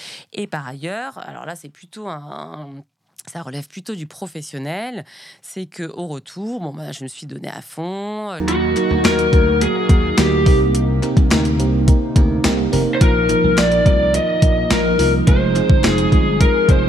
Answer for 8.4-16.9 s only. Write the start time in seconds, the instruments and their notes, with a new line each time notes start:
Already playing: slap bass D#2, fm electric piano F#3 A#3 D#4 F#4 A#4 F#5, analog synth pad A#3 D#4 F#4
8.48 lead electric guitar F#4, closed hi-hat
8.76 fm electric piano F#3 A#3 D#4 F#4 A#4, clap, closed hi-hat
8.91 slap bass D2
9.04 slap bass D#2, fm electric piano F#3 A#3 D#4 F#4 A#4, lead electric guitar A#4, snare, clap, closed hi-hat, tambourine
9.19 closed hi-hat
9.32 slap bass D2, fm electric piano F#3 A#3 D#4 F#4 A#4, kick, closed hi-hat
9.61 fm electric piano F#3 A#3 D#4 F#4 A#4, lead electric guitar G#4, closed hi-hat
9.89 slap bass D#2, fm electric piano F#3 A#3 D#4 F#4 A#4, kick, closed hi-hat
10.17 slap bass D2, fm electric piano F#3 A#3 D#4 F#4 A#4, lead electric guitar G4, snare, clap, closed hi-hat, tambourine
10.46 slap bass C2, analog synth pad C3 D#4, fm electric piano A#3 C4 D#4 G4 A#4, kick, open hi-hat
10.75 closed hi-hat
11.02 fm electric piano A#3 C4 D#4 G4 A#4, clap, closed hi-hat
11.17 slap bass C2, kick, closed hi-hat
11.31 slap bass D2, fm electric piano A#3 C4 D#4 G4 A#4, snare, clap, closed hi-hat, tambourine
11.45 closed hi-hat
11.59 slap bass C2, fm electric piano A#3 C4 D#4 G4 A#4, closed hi-hat
11.87 fm electric piano A#3 C4 D#4 G4 A#4, kick, closed hi-hat
12.16 slap bass D2, fm electric piano A#3 C4 D#4 G4 A#4, kick, closed hi-hat
12.44 slap bass C2, fm electric piano A#3 C4 D#4 G4 A#4, snare, clap, closed hi-hat, tambourine
12.72 slap bass F1, fm electric piano A#3 C4 D#4 G4 A#4, open hi-hat
12.95 lead electric guitar C5
13.01 slap bass A#1, fm electric piano F3 A#3 D#4 F4 A#4, analog synth pad F3, lead electric guitar A#4, kick, closed hi-hat
13.29 fm electric piano F3 A#3 D#4 F4 A#4, clap, closed hi-hat
13.44 slap bass C2
13.57 slap bass A#1, fm electric piano F3 A#3 D#4 F4 A#4, lead electric guitar D5, snare, clap, closed hi-hat, tambourine
13.72 closed hi-hat
13.85 slap bass C2, fm electric piano F3 A#3 D#4 F4 A#4, lead electric guitar D5, kick, closed hi-hat
14.14 fm electric piano F3 A#3 D#4 F4 A#4, lead electric guitar D#5, closed hi-hat
14.42 slap bass A#1, fm electric piano F3 A#3 D#4 F4 A#4, kick, closed hi-hat
14.70 slap bass A#1, fm electric piano F3 A#3 D#4 F4 A#4, lead electric guitar A#4, snare, clap, closed hi-hat, tambourine
14.98 slap bass C2, fm electric piano F3 A#3 D#4 F4 A#4, open hi-hat
15.27 slap bass F1, analog synth pad F3 G#4, fm electric piano G#3 C4 D#4 F4 G#4, lead electric guitar C5, kick, closed hi-hat
15.55 fm electric piano G#3 C4 D#4 F4 G#4, clap, closed hi-hat
15.70 slap bass G1, kick
15.83 slap bass F1, fm electric piano G#3 C4 D#4 F4 G#4, lead electric guitar G#4, snare, clap, closed hi-hat, tambourine
15.98 closed hi-hat
16.12 slap bass G1, fm electric piano G#3 C4 D#4 F4 G#4, kick, closed hi-hat
16.40 fm electric piano G#3 C4 D#4 F4 G#4, lead electric guitar A#4, kick, closed hi-hat
16.68 slap bass F1, fm electric piano G#3 C4 D#4 F4 G#4, lead electric guitar C5, kick, closed hi-hat